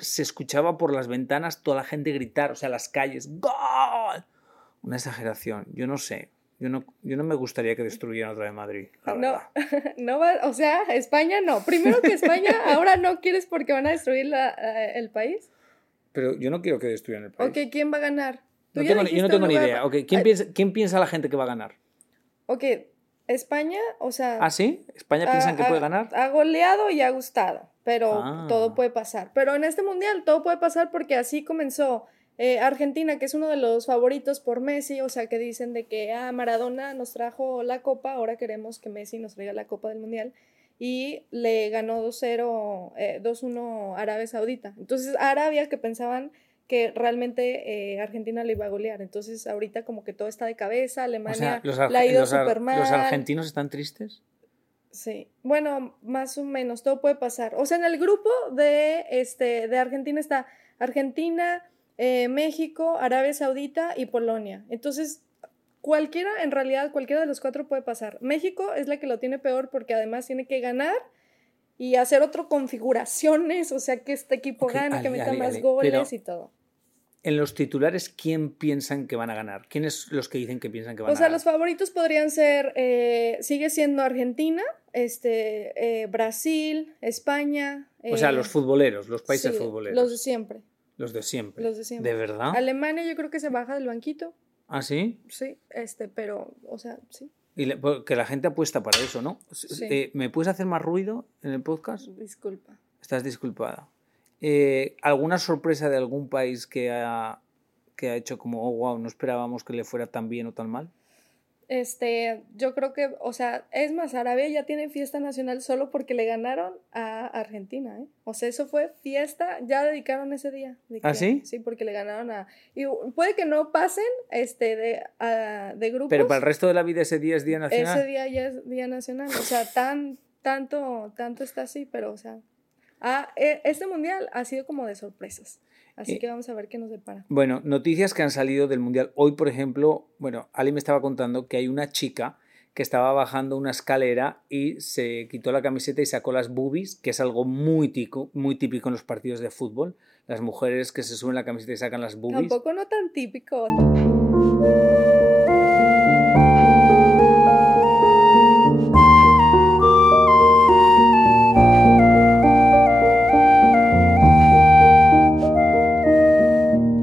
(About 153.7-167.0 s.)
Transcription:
<<
  \new Staff \with { instrumentName = "Flute" } { \time 3/4 \key bes \major \tempo 4 = 68 r4 d''4 f''4 | g''4 aes''8. bes''4~ bes''16 | c'''8 bes''8 d'''8 c'''8 bes''8 a''8 | g''8 f''8 g''8 f''8 g''8 f''8 |
g''4. f''8 ees''8. r16 | }
  \new Staff \with { instrumentName = "Grand piano" } { \time 3/4 \key bes \major \tuplet 3/2 { d,8 bes8 f'8 bes'8 d''8 bes'8 f'8 bes8 d8 } | \tuplet 3/2 { d,8 bes8 aes'8 bes'8 f''8 bes'8 aes'8 bes8 d8 } | \tuplet 3/2 { ees,8 bes8 ges'8 bes'8 ees''8 bes'8 ges'8 bes8 bes,8 } | \tuplet 3/2 { bes,,8 bes8 bes'8 d'8 d''8 bes'8 d'8 bes8 f,8 } |
\tuplet 3/2 { ees,8 bes8 bes'8 ees'8 ees''8 bes'8 ees'8 bes8 bes,8 } | }
>>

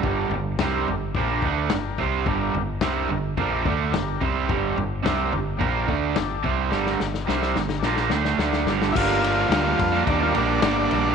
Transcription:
<<
  \new Staff \with { instrumentName = "Transistor combo organ" } { \time 4/4 \key g \minor \tempo 4 = 108 <d' g' bes'>8 r8 <d' g' bes'>8 r8 <d' g' bes'>8 r8 <d' g' bes'>8 r8 | <d' g' bes'>8 r8 <d' g' bes'>8 r8 <d' g' a'>8 r8 <d' g' bes'>8 r8 | <d' g' c''>8 r8 <d' g' bes'>8 r8 <d' g' bes'>8 r8 <d' g' a'>8 r8 | <d' g' bes'>8 r8 <d' g' bes'>8 bes''8 <d' g' bes' a''>8 g''8 <d' g' bes' f''>8 d''8 |
<d' g' bes'>8 r8 <d' g' bes'>8 r8 <d' g' bes'>8 r8 <d' g' bes'>8 r8 | }
  \new Staff \with { instrumentName = "Transistor combo organ" } { \time 4/4 \key g \minor r1 | r1 | r1 | r1 |
<e' f'>2 d'16 f'16 d'8 d'4 | }
  \new Staff \with { instrumentName = "Overdriven electric guitar" } { \clef bass \time 4/4 \key g \minor <g, d g>8 <g, d>8 <c g c'>8 <g, d>8 <bes, f bes>8 <d a d'>8 <g, d>8 <c g c'>8 | <g, d g>8 <g, d>8 <c g c'>8 <g, d>8 <bes, f bes>8 <d a d'>8 <g, d>8 <c g c'>8 | <g, d g>8 <g, d>8 <c g c'>8 <g, d>8 <bes, f bes>8 <d a d'>8 <g, d>8 <c g c'>8 | <g, d g>8 <g, d>8 <c g c'>8 <g, d>8 <bes, f bes>8 <d a d'>8 <d a d'>8 <g, d g>8 |
<g, d g bes d'>8 <d g bes d'>8 <g, d g bes d'>16 <g bes d'>8 <g bes d'>8 <g bes d'>16 <d g bes d'>8 <g, d g bes d'>8 <d g bes d'>16 <g bes d'>16 | }
  \new Staff \with { instrumentName = "Fingered electric bass" } { \clef bass \time 4/4 \key g \minor g,,8 g,,8 c,8 g,,8 bes,,8 d,8 g,,8 c,8 | g,,8 g,,8 c,8 g,,8 bes,,8 d,8 g,,8 c,8 | g,,8 g,,8 c,8 g,,8 bes,,8 d,8 g,,8 c,8 | g,,8 g,,8 c,8 g,,8 bes,,8 d,8 d,8 g,,8 |
g,,4 d,8 f,8 ees,8 bes,,8 g,,8 bes,,8 | }
  \new DrumStaff \with { instrumentName = "Drums" } \drummode { \time 4/4 <bd tomfh>8 tomfh8 <sn tomfh>8 tomfh8 <bd tomfh>8 <bd tomfh>8 <sn tomfh>8 <bd tomfh>8 | <bd tomfh>8 tomfh8 <sn tomfh>8 tomfh8 <bd tomfh>8 <bd tomfh>8 <sn tomfh>8 <bd tomfh>8 | <bd tomfh>8 tomfh8 <sn tomfh>8 tomfh8 <bd tomfh>8 <bd tomfh>8 <sn tomfh>8 <bd tomfh>8 | sn16 sn16 sn16 sn16 sn16 sn16 sn16 sn16 sn16 sn16 sn16 sn16 sn16 sn16 sn16 sn16 |
<cymc bd>8 cymr8 <cymr sn>8 <bd cymr>8 <bd cymr>8 <bd cymr>8 <cymr sn>8 cymr8 | }
>>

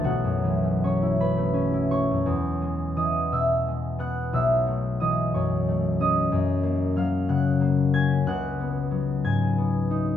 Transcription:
<<
  \new Staff \with { instrumentName = "Harp" } { \time 6/8 \key e \major \tempo 4. = 60 <fis' a' b' cis'' fis'' a'' b''>4 <cis'' cis'''>8 <b' b''>4 <cis'' cis'''>8~ | <cis'' cis'''>4 <dis'' dis'''>8 <e'' e'''>4 <fis'' fis'''>8 | <e'' e'''>4 <dis'' dis'''>8 <cis'' cis'''>4 <dis'' dis'''>8~ | <dis'' dis'''>4 <f'' f'''>8 <fis'' fis'''>4 <gis'' gis'''>8 |
<fis'' fis'''>4. <gis'' gis'''>4. | }
  \new Staff \with { instrumentName = "Harp" } { \time 6/8 \key e \major <b,, a b e'>16 fis,16 e16 a16 cis'16 e'16 cis'16 a16 cis'16 e'16 a16 fis,16 | e,8 gis8 e8 b,8 gis8 b8 | b,,8 a8 e8 fis,8 a8 cis'8 | fis,8 ais8 fis8 cis8 ais8 cis'8 |
cis,8 b8 fis8 gis,8 b8 dis'8 | }
>>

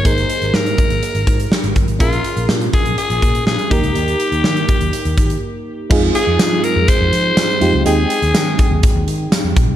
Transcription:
<<
  \new Staff \with { instrumentName = "Alto saxophone" } { \time 4/4 \key aes \major \tempo 4 = 123 c''4 bes'2~ bes'8 r8 | f'4 r8 aes'8 aes'4 aes'8 g'8~ | g'2. r4 | r8 aes'4 bes'8 c''2 |
aes'2 r2 | }
  \new Staff \with { instrumentName = "FM electric piano" } { \time 4/4 \key aes \major <bes ees' aes' bes'>1 | <des' f' aes' bes'>2.~ <des' f' aes' bes'>8 <bes ees' g' bes'>8~ | <bes ees' g' bes'>2.~ <bes ees' g' bes'>8 r8 | <aes c' ees' f' aes'>2.~ <aes c' ees' f' aes'>8 <aes c' ees' f' g'>8 |
<aes c' ees' aes' g''>1 | }
  \new Staff \with { instrumentName = "Picked electric bass" } { \clef bass \time 4/4 \key aes \major aes,,8 r16 aes,,16 aes,8 r16 aes,,16 r16 aes,,16 aes,8 r16 aes,,16 g,,16 aes,,16 | bes,,8 r16 bes,,16 bes,8 r16 bes,,16 r16 bes,,16 bes,8 bes,16 r16 ees,16 des,16 | ees,8 r16 ees,16 ees8 r16 ees,16 r16 ees,16 ees8 r4 | f,8 r16 f,16 f8 r16 f,16 r16 f,16 f8 f16 r16 f,16 des,16 |
ees,8 r16 ees,16 ees8 r16 ees,16 r16 ees,16 ees8 r16 f,16 bes,,16 c,16 | }
  \new DrumStaff \with { instrumentName = "Drums" } \drummode { \time 4/4 <hh bd>16 hh16 hh16 hh16 sn16 hh16 <hh bd>16 hh16 hh16 hh16 <hh bd>16 hh16 sn16 hh16 <hh bd>16 hh16 | <hh bd>16 hh16 hh16 hh16 sn16 hh16 <hh bd>16 hh16 hh16 hh16 <hh bd>16 hh16 sn16 hh16 <hh bd>16 hh16 | hh16 hh16 hh16 hh16 sn16 hh16 <hh bd>16 hh16 hh16 hh16 <hh bd>16 hh16 r4 | <cymc bd>8 hh8 <hh sn tamb>8 hh8 <hh bd>8 hh8 <hh sn tamb>8 hh8 |
hh8 hh16 hh16 <hh sn tamb>8 <hh bd>8 <hh bd>8 hh8 <hh sn tamb>8 <hh bd>8 | }
>>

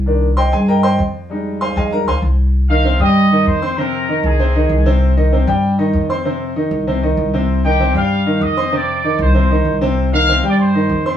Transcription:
<<
  \new Staff \with { instrumentName = "Trumpet section" } { \time 4/4 \key c \minor \tempo 4 = 194 r1 | r1 | r8 f''4 <ees'' ees'''>4. <c'' c'''>4 | <bes' bes''>4. <aes' aes''>2 r8 |
r1 | r1 | r8 <g' g''>4 f''4. <ees'' ees'''>4 | <d'' d'''>4. <c'' c'''>2 r8 |
r8 f''8~ \tuplet 3/2 { f''8. r16 <d'' d'''>8 } <c'' c'''>4. <c'' c'''>8 | }
  \new Staff \with { instrumentName = "Grand piano" } { \time 4/4 \key c \minor r4 <c'' ees'' g'' c'''>8 <aes' aes''>8 <bes' ees'' g'' bes''>8 <c'' ees'' g'' c'''>8 r4 | r4 <c'' f'' aes'' c'''>8 <aes' ees'' f'' aes''>8 <bes' bes''>8 <c'' f'' aes'' c'''>8 r4 | r8 <ees ees' ees''>8 <c c' c''>8 <g g' g''>4 <ees ees' ees''>4 <c' c'' c'''>8 | <c c' c''>4 <ees ees' ees''>4 <c c' c''>8 <ees ees' ees''>4 <c c' c''>8~ |
<c c' c''>8 <ees ees' ees''>8 <c c' c''>8 <g g' g''>4 <ees ees' ees''>4 <c' c'' c'''>8 | <c c' c''>4 <ees ees' ees''>4 <c c' c''>8 <ees ees' ees''>4 <c c' c''>8~ | <c c' c''>8 <ees ees' ees''>8 <c c' c''>8 <g g' g''>4 <ees ees' ees''>4 <c' c'' c'''>8 | <c c' c''>4 <ees ees' ees''>4 <c c' c''>8 <ees ees' ees''>4 <c c' c''>8~ |
<c c' c''>8 <ees ees' ees''>8 <c c' c''>8 <g g' g''>4 <ees ees' ees''>4 <c' c'' c'''>8 | }
  \new Staff \with { instrumentName = "Grand piano" } { \clef bass \time 4/4 \key c \minor <ees bes d'>8 r2. r8 | <g aes ees'>2 <g aes ees'>8 r4. | r1 | r1 |
r1 | r1 | r1 | r1 |
r1 | }
  \new Staff \with { instrumentName = "Upright bass" } { \clef bass \time 4/4 \key c \minor c,4. g,4. f,4~ | f,4. f,4 d,8 c,4~ | c,4. g,4. f,4~ | f,4. c,4. c,4~ |
c,4. g,4. f,4~ | f,4. c,4. c,4~ | c,4. g,4. f,4~ | f,4. c,4. c,4~ |
c,4. g,4. f,4 | }
>>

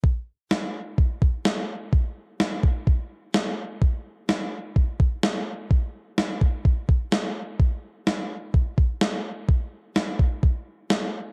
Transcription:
\new DrumStaff \with { instrumentName = "Drums" } \drummode { \time 4/4 \tempo 4 = 127 bd4 sn4 bd8 bd8 sn4 | bd4 sn8 bd8 bd4 sn4 | bd4 sn4 bd8 bd8 sn4 | bd4 sn8 bd8 bd8 bd8 sn4 |
bd4 sn4 bd8 bd8 sn4 | bd4 sn8 bd8 bd4 sn4 | }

